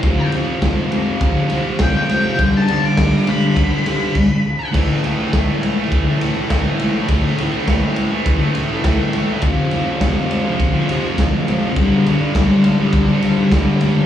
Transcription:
<<
  \new Staff \with { instrumentName = "Lead electric guitar" } { \time 4/4 \key a \minor \tempo 4 = 102 c'''8 r2 r8 g''16 g''8.~ | g''16 a''8 d'''8. b''2~ b''8 | r1 | r1 |
r1 | r1 | }
  \new Staff \with { instrumentName = "Distorted electric guitar" } { \clef bass \time 4/4 \key a \minor <f, c f>8 <f, c f>8 <f, c f>8 <f, c f>8 <f, c f>8 <f, c f>8 <f, c f>8 <f, c f>8 | <g, d g>8 <g, d g>8 <g, d g>8 <g, d g>8 <g, d g>8 <g, d g>8 r4 | <a, e a>8 <a, e a>16 <e a>16 <a, e a>16 <e a>8 <e a>8 <e a>16 <a, e a>16 <e a>16 <a, e a>8 <a, e a>16 <e a>16 | <a, e a>8 <a, e a>16 <e a>16 <a, e a>16 <e a>8 <e a>8 <e a>16 <a, e a>16 <e a>16 <a, e a>8 <a, e a>16 <e a>16 |
<f, c f>8 <f, c f>16 <c f>16 <f, c f>16 <c f>8 <c f>8 <c f>16 <f, c f>16 <c f>16 <f, c f>8 <f, c f>16 <c f>16 | <g, d g>8 <g, d g>16 <d g>16 <g, d g>16 <d g>8 <d g>8 <d g>16 <g, d g>16 <d g>16 <g, d g>8 <g, d g>16 <d g>16 | }
  \new DrumStaff \with { instrumentName = "Drums" } \drummode { \time 4/4 <bd cymr>8 cymr8 <bd cymr sn>8 cymr8 <bd cymr>8 cymr8 <bd cymr sn>8 cymr8 | <bd cymr>8 cymr8 <bd cymr sn>8 cymr8 <bd cymr>8 cymr8 <cymc bd>4 | <cymc bd>8 cymr8 <bd cymr sn>8 cymr8 <bd cymr>8 cymr8 <bd cymr sn>8 cymr8 | <bd cymr>8 cymr8 <bd cymr sn>8 cymr8 <bd cymr>8 cymr8 <bd cymr sn>8 cymr8 |
<bd cymr>8 cymr8 <bd cymr sn>8 cymr8 <bd cymr>8 cymr8 <bd cymr sn>8 cymr8 | <bd cymr>8 cymr8 <bd cymr sn>8 cymr8 <bd cymr>8 cymr8 <bd cymr sn>8 cymr8 | }
>>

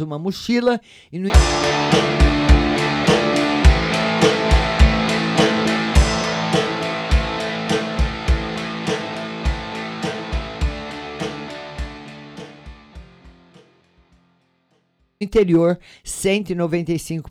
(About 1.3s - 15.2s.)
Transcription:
<<
  \new Staff \with { instrumentName = "Transistor combo organ" } { \time 4/4 \key a \minor \tempo 4 = 103 <f' a' d''>8 r8 <f' a' d''>8 r8 <f' a' d''>8 r8 <f' a' d''>8 r8 | <e' a' c''>8 r8 <e' a' c''>8 r8 <e' a' c''>8 r8 <e' a' c''>8 r8 | <e' a' c''>8 r8 <e' a' c''>8 r8 <e' a' c''>8 r8 <e' a' c''>8 r8 | <e' a' c''>8 r8 <e' a' c''>8 r8 <e' a' c''>8 r8 <e' a' c''>8 r8 |
r1 | r1 | }
  \new Staff \with { instrumentName = "Distorted electric guitar" } { \clef bass \time 4/4 \key a \minor <d a d'>8 <d a d'>8 <d a d'>8 <d a d'>8 <d a d'>8 <d a d'>8 <d a d'>8 <d a d'>8 | <a, e a>8 <a, e a>8 <a, e a>8 <a, e a>8 <a, e a>8 <a, e a>8 <a, e a>8 <a, e a>8 | <a, e a>8 <a, e a>8 <a, e a>8 <a, e a>8 <a, e a>8 <a, e a>8 <a, e a>8 <a, e a>8 | <a, e a>8 <a, e a>8 <a, e a>8 <a, e a>8 <a, e a>8 <a, e a>8 <a, e a>8 <a, e a>8 |
<d a d'>8 <d a d'>8 <d a d'>8 <d a d'>8 <d a d'>8 <d a d'>8 <d a d'>8 <d a d'>8 | <f, c f>8 <f, c f>8 <f, c f>8 <f, c f>8 <f, c f>8 <f, c f>8 <f, c f>8 <f, c f>8 | }
  \new DrumStaff \with { instrumentName = "Drums" } \drummode { \time 4/4 <cymc bd>8 cymr8 <cymr sn>8 <bd cymr>8 <bd cymr>8 cymr8 <cymr sn>8 cymr8 | <bd cymr>8 cymr8 <cymr sn>8 <bd cymr>8 <bd cymr>8 cymr8 <cymr sn>8 cymr8 | <cymc bd>8 cymr8 <cymr sn>8 cymr8 <bd cymr>8 cymr8 <cymr sn>8 <bd cymr>8 | <bd cymr>8 cymr8 <cymr sn>8 cymr8 <bd cymr>8 cymr8 <cymr sn>8 <bd cymr>8 |
<bd cymr>8 cymr8 <cymr sn>8 cymr8 <bd cymr>8 cymr8 <cymr sn>8 <bd cymr>8 | <bd cymr>8 <bd cymr>8 <cymr sn>8 cymr16 bd16 <bd cymr>8 cymr8 <cymr sn>8 <bd cymr>8 | }
>>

